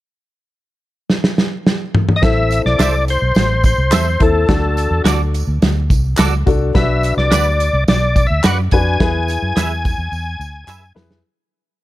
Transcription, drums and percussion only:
1.10 snare
1.24 snare
1.38 snare
1.67 snare
1.95 mid tom
2.09 mid tom
2.23 kick, snare, closed hi-hat
2.51 closed hi-hat, tambourine
2.66 snare
2.80 snare, clap, closed hi-hat, tambourine
3.08 closed hi-hat, tambourine
3.35 snare, closed hi-hat, tambourine
3.64 kick, closed hi-hat, tambourine
3.92 snare, clap, closed hi-hat, tambourine
4.20 kick, closed hi-hat
4.49 kick, snare, closed hi-hat
4.77 closed hi-hat, tambourine
5.05 snare, clap, closed hi-hat, tambourine
5.34 closed hi-hat, tambourine
5.62 snare, closed hi-hat, tambourine
5.90 kick, closed hi-hat, tambourine
6.17 snare, clap, closed hi-hat, tambourine
6.47 kick, closed hi-hat, tambourine
6.75 kick, snare, closed hi-hat
7.03 closed hi-hat, tambourine
7.18 snare
7.31 snare, clap, closed hi-hat, tambourine
7.60 closed hi-hat, tambourine
7.88 snare, closed hi-hat, tambourine
8.16 kick, closed hi-hat, tambourine
8.44 snare, clap, closed hi-hat, tambourine
8.71 kick, closed hi-hat, tambourine
9.00 kick, snare, closed hi-hat
9.28 closed hi-hat, tambourine
9.56 snare, clap, closed hi-hat, tambourine
9.85 kick, closed hi-hat, tambourine
10.13 tambourine
10.41 tambourine
10.68 clap, tambourine
10.97 snare, tambourine
11.11 snare

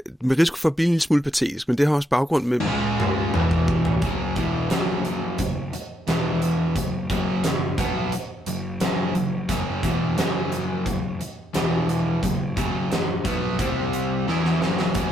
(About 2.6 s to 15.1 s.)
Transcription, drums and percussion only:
2.66 high tom
3.00 mid tom
3.34 mid tom
3.51 kick
3.68 kick
3.85 floor tom
4.02 kick, closed hi-hat
4.36 kick, closed hi-hat
4.70 snare, closed hi-hat
5.05 closed hi-hat
5.38 kick, closed hi-hat
5.73 closed hi-hat
6.08 snare, closed hi-hat
6.42 closed hi-hat
6.76 kick, closed hi-hat
7.10 kick, closed hi-hat
7.44 snare, closed hi-hat
7.78 kick, closed hi-hat
8.12 closed hi-hat
8.46 closed hi-hat
8.80 snare, closed hi-hat
9.15 closed hi-hat
9.49 kick, closed hi-hat
9.83 kick, closed hi-hat
10.18 snare, closed hi-hat
10.52 closed hi-hat
10.86 kick, closed hi-hat
11.21 closed hi-hat
11.54 snare, closed hi-hat
11.89 closed hi-hat
12.23 kick, closed hi-hat
12.57 kick, closed hi-hat
12.92 snare, closed hi-hat
13.25 kick, closed hi-hat
13.59 kick, closed hi-hat
13.93 closed hi-hat
14.28 snare
14.45 snare
14.62 snare
14.79 snare
14.95 kick, closed hi-hat

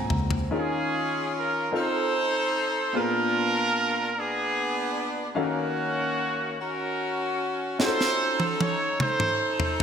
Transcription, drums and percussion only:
0.10 floor tom
0.30 floor tom
7.80 snare
8.01 snare
8.40 high tom
8.61 high tom
9.00 mid tom
9.20 mid tom
9.60 floor tom

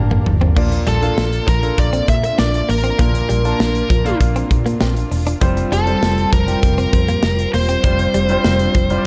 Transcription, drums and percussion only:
0.11 mid tom
0.26 floor tom
0.41 floor tom
0.56 kick, crash
0.72 closed hi-hat
0.87 closed hi-hat
1.02 closed hi-hat
1.18 snare
1.33 closed hi-hat
1.48 kick, closed hi-hat
1.63 closed hi-hat
1.78 kick, closed hi-hat
1.93 closed hi-hat
2.08 kick, closed hi-hat
2.24 closed hi-hat
2.39 snare
2.54 closed hi-hat
2.69 open hi-hat
2.84 closed hi-hat
2.99 kick, closed hi-hat
3.15 closed hi-hat
3.30 closed hi-hat
3.45 closed hi-hat
3.60 snare
3.75 closed hi-hat
3.90 kick, closed hi-hat
4.06 closed hi-hat
4.21 kick, closed hi-hat
4.36 closed hi-hat
4.51 kick, closed hi-hat
4.66 closed hi-hat
4.81 snare
4.96 closed hi-hat
5.12 open hi-hat
5.26 closed hi-hat
5.41 kick, closed hi-hat
5.57 closed hi-hat
5.72 closed hi-hat
5.87 closed hi-hat
6.03 snare
6.18 closed hi-hat
6.33 kick, closed hi-hat
6.48 closed hi-hat
6.63 kick, closed hi-hat
6.78 closed hi-hat
6.93 kick, closed hi-hat
7.08 closed hi-hat
7.23 snare
7.39 closed hi-hat
7.54 open hi-hat
7.69 closed hi-hat
7.84 kick, closed hi-hat
7.99 closed hi-hat
8.14 closed hi-hat
8.29 closed hi-hat
8.44 snare
8.59 closed hi-hat
8.74 kick, closed hi-hat
8.90 closed hi-hat

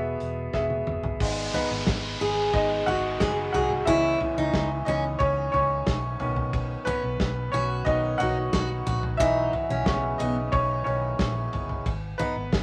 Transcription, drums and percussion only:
0.20 closed hi-hat
0.53 kick, snare
0.70 high tom
0.87 mid tom
1.04 floor tom
1.20 kick, crash
1.54 floor tom, ride
1.87 kick, snare, ride
2.20 ride
2.53 kick, ride
2.87 floor tom, ride
3.20 kick, snare, ride
3.54 floor tom, ride
3.70 floor tom
3.87 kick, ride
4.20 floor tom, ride
4.54 kick, snare, ride
4.86 ride
5.20 kick, ride
5.54 floor tom, ride
5.86 kick, snare, ride
6.20 floor tom, ride
6.36 floor tom
6.53 kick, ride
6.86 floor tom, ride
7.20 kick, snare, ride
7.53 ride
7.86 kick, ride
8.20 floor tom, ride
8.53 kick, snare, ride
8.86 floor tom, ride
9.03 floor tom
9.20 kick, ride
9.53 floor tom, ride
9.86 kick, snare, ride
10.19 ride
10.53 kick, ride
10.86 ride
11.19 kick, snare, ride
11.53 floor tom, ride
11.69 floor tom
11.86 kick, ride
12.20 floor tom, ride
12.53 kick, snare, ride

